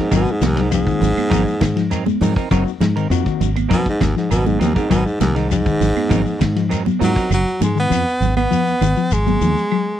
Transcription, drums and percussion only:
0.11 kick, ride bell, claves, shekere
0.27 shekere
0.42 snare, ride bell, high conga, shekere
0.57 snare, ride bell, shekere
0.72 ride bell, claves, shekere
0.87 kick, shekere
1.01 open hi-hat, low conga, shekere
1.18 high conga, claves, shekere
1.31 kick, ride bell, high conga, shekere
1.48 shekere
1.61 kick, snare, ride bell, high conga, claves, shekere
1.77 snare, ride bell, shekere
1.91 snare, ride bell, claves, shekere
2.06 high conga, shekere
2.21 open hi-hat, high conga, low conga, shekere
2.36 kick, shekere
2.51 kick, ride bell, claves, shekere
2.68 shekere
2.81 snare, ride bell, high conga, shekere
2.97 ride bell, shekere
3.11 ride bell, claves, shekere
3.26 kick, shekere
3.41 ride bell, low conga, shekere
3.56 ride bell, high conga, claves, shekere
3.71 kick, ride bell, shekere
3.86 kick, shekere
4.01 kick, snare, ride bell, high conga, low conga, claves, shekere
4.17 snare, shekere
4.31 ride bell, claves, shekere
4.46 high conga, shekere
4.61 snare, ride bell, low conga, shekere
4.76 kick, shekere
4.91 kick, ride bell, claves, shekere
5.07 shekere
5.21 snare, ride bell, high conga, shekere
5.36 snare, ride bell, shekere
5.51 ride bell, claves, shekere
5.66 kick, shekere
5.81 snare, open hi-hat, low conga, shekere
5.97 high conga, claves, shekere
6.11 kick, ride bell, high conga, shekere
6.26 shekere
6.41 kick, snare, ride bell, high conga, claves, shekere
6.56 snare, ride bell, shekere
6.71 snare, ride bell, claves, shekere
6.86 high conga, shekere
7.01 open hi-hat, low conga, shekere
7.16 kick, shekere
7.31 low conga, claves, shekere
7.48 shekere
7.62 high conga, shekere
7.78 shekere
7.92 claves, shekere
8.08 shekere
8.22 low conga, shekere
8.37 high conga, claves, shekere
8.52 shekere
8.67 shekere
8.81 high conga, claves, shekere
8.96 shekere
9.11 claves, shekere
9.27 high conga, shekere
9.41 low conga, shekere
9.57 shekere
9.72 claves

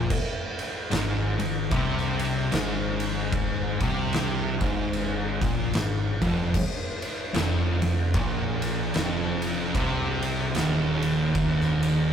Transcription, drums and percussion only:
0.10 kick, crash
0.59 ride
0.91 snare, ride
1.40 ride
1.71 kick, ride
1.98 snare
2.19 ride
2.52 snare, ride
3.00 ride
3.32 kick, ride
3.81 kick, ride
4.13 snare, ride
4.61 kick, ride
4.93 ride
5.42 kick, ride
5.73 snare, ride
6.22 kick, ride
6.54 kick, crash
7.02 ride
7.34 snare, ride
7.82 ride
8.14 kick, ride
8.62 ride
8.94 snare, ride
9.42 ride
9.75 kick, ride
10.22 ride
10.55 snare, ride
11.02 ride
11.35 kick, ride
11.61 snare
11.83 ride

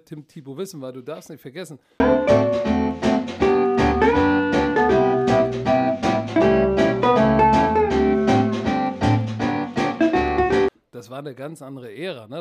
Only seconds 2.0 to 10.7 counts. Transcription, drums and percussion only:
2.28 kick, snare, hi-hat pedal
2.52 snare
2.65 brush sweep, kick, snare
3.03 kick, snare, hi-hat pedal
3.26 snare
3.40 brush sweep, kick, snare
3.77 kick, snare, hi-hat pedal
4.02 snare
4.15 brush sweep, kick, snare
4.52 kick, snare, hi-hat pedal
4.76 snare
4.89 brush sweep, kick, snare
5.27 kick, snare, hi-hat pedal
5.51 snare
5.65 brush sweep, kick, snare
6.02 kick, snare, hi-hat pedal
6.27 snare
6.40 brush sweep, kick, snare
6.78 kick, snare, hi-hat pedal
7.02 snare
7.15 brush sweep, kick, snare
7.53 kick, snare, hi-hat pedal
7.90 brush sweep, kick, snare
8.27 kick, snare, hi-hat pedal
8.52 snare
8.65 brush sweep, kick, snare
9.02 kick, snare, hi-hat pedal
9.26 snare
9.40 brush sweep, kick, snare
9.77 kick, snare, hi-hat pedal
10.01 snare
10.14 brush sweep, kick, snare
10.38 kick
10.52 kick, snare, hi-hat pedal

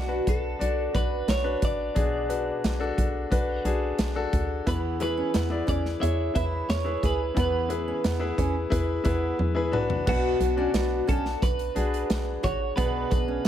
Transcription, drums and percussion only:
0.27 kick, closed hi-hat
0.61 closed hi-hat
0.95 kick, closed hi-hat
1.28 snare, closed hi-hat
1.62 kick, closed hi-hat
1.96 kick, closed hi-hat
2.30 closed hi-hat
2.64 snare, closed hi-hat
2.98 kick, closed hi-hat
3.32 kick, closed hi-hat
3.65 closed hi-hat
3.99 snare, closed hi-hat
4.33 kick, closed hi-hat
4.67 kick, closed hi-hat
5.00 closed hi-hat
5.34 snare, closed hi-hat
5.68 kick, closed hi-hat
5.85 snare
6.03 closed hi-hat
6.36 kick, closed hi-hat
6.70 snare, closed hi-hat
7.03 kick, closed hi-hat
7.37 kick, closed hi-hat
7.70 closed hi-hat
8.04 snare, closed hi-hat
8.38 kick, closed hi-hat
8.72 kick, closed hi-hat
9.05 kick, closed hi-hat
9.39 high tom
9.73 mid tom
9.90 floor tom
10.07 kick, crash
10.41 closed hi-hat
10.74 snare, closed hi-hat
11.09 kick, closed hi-hat
11.25 snare
11.42 kick, closed hi-hat
11.59 closed hi-hat
11.76 closed hi-hat
11.94 closed hi-hat
12.10 snare, closed hi-hat
12.44 kick, closed hi-hat
12.78 kick, closed hi-hat
13.11 kick, closed hi-hat

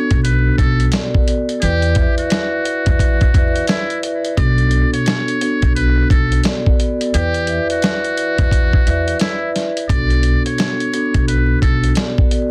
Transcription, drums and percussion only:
0.11 kick, closed hi-hat
0.25 closed hi-hat
0.58 kick, closed hi-hat
0.80 closed hi-hat
0.92 snare, closed hi-hat
1.15 kick
1.28 closed hi-hat
1.49 closed hi-hat
1.62 closed hi-hat
1.82 closed hi-hat
1.95 kick, closed hi-hat
2.18 closed hi-hat
2.30 snare, closed hi-hat
2.65 closed hi-hat
2.86 kick, closed hi-hat
2.99 kick, closed hi-hat
3.21 kick, closed hi-hat
3.34 kick, closed hi-hat
3.56 closed hi-hat
3.67 snare, closed hi-hat
3.90 closed hi-hat
4.03 closed hi-hat
4.25 closed hi-hat
4.37 kick, closed hi-hat
4.58 closed hi-hat
4.71 closed hi-hat
4.94 closed hi-hat
5.06 snare, closed hi-hat
5.28 closed hi-hat
5.41 closed hi-hat
5.62 kick, closed hi-hat
5.76 closed hi-hat
6.10 kick, closed hi-hat
6.32 closed hi-hat
6.44 snare, closed hi-hat
6.66 kick
6.80 closed hi-hat
7.01 closed hi-hat
7.14 closed hi-hat
7.34 closed hi-hat
7.47 closed hi-hat
7.70 closed hi-hat
7.82 snare, closed hi-hat
8.04 closed hi-hat
8.18 closed hi-hat
8.38 kick, closed hi-hat
8.51 kick, closed hi-hat
8.73 kick
8.87 closed hi-hat
9.08 closed hi-hat
9.20 snare, closed hi-hat
9.56 snare, closed hi-hat
9.77 closed hi-hat
9.89 kick, closed hi-hat
10.10 closed hi-hat
10.23 closed hi-hat
10.46 closed hi-hat
10.58 snare, closed hi-hat
10.80 closed hi-hat
10.94 closed hi-hat
11.14 kick, closed hi-hat
11.28 closed hi-hat
11.62 kick, closed hi-hat
11.84 closed hi-hat
11.95 snare, closed hi-hat
12.18 kick
12.31 closed hi-hat

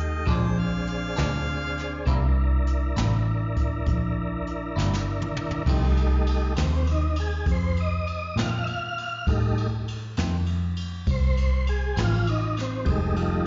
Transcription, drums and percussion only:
0.27 kick, closed hi-hat
0.87 closed hi-hat
1.17 snare, closed hi-hat
1.78 snare, closed hi-hat
2.07 kick, closed hi-hat
2.67 closed hi-hat
2.96 snare, closed hi-hat
3.57 kick, closed hi-hat
3.86 kick, closed hi-hat
4.47 closed hi-hat
4.79 snare
4.94 snare
5.22 mid tom
5.37 mid tom
5.51 floor tom
5.66 kick, crash
5.97 ride
6.27 ride
6.56 snare, ride
6.87 ride
7.16 ride
7.46 kick, ride
7.76 ride
8.07 ride
8.37 snare, ride
8.66 ride
8.98 ride
9.27 kick, ride
9.57 ride
9.88 ride
10.17 snare, ride
10.46 ride
10.77 ride
11.07 kick, ride
11.37 ride
11.67 ride
11.97 snare, ride
12.27 ride
12.57 snare, ride
12.85 kick, ride
13.16 ride

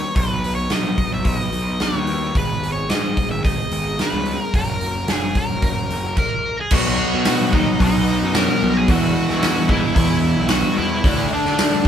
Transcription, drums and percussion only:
0.15 kick, open hi-hat
0.44 open hi-hat
0.70 snare, open hi-hat
0.98 kick, open hi-hat
1.25 kick, open hi-hat
1.52 open hi-hat
1.80 snare, open hi-hat
2.07 open hi-hat
2.35 kick, open hi-hat
2.63 open hi-hat
2.89 snare, open hi-hat
3.17 kick, open hi-hat
3.45 kick, open hi-hat
3.71 open hi-hat
3.99 snare, open hi-hat
4.25 open hi-hat
4.54 kick, open hi-hat
4.81 open hi-hat
5.08 snare, open hi-hat
5.35 kick, open hi-hat
5.62 kick, open hi-hat
5.90 open hi-hat
6.17 kick, crash
6.71 kick, crash
7.25 snare, open hi-hat
7.53 kick
7.80 kick, open hi-hat
8.34 snare, open hi-hat
8.88 kick, open hi-hat
9.30 snare
9.42 snare, open hi-hat
9.69 kick
9.96 kick, open hi-hat
10.48 snare, open hi-hat
11.04 kick, open hi-hat
11.46 snare
11.58 snare, open hi-hat

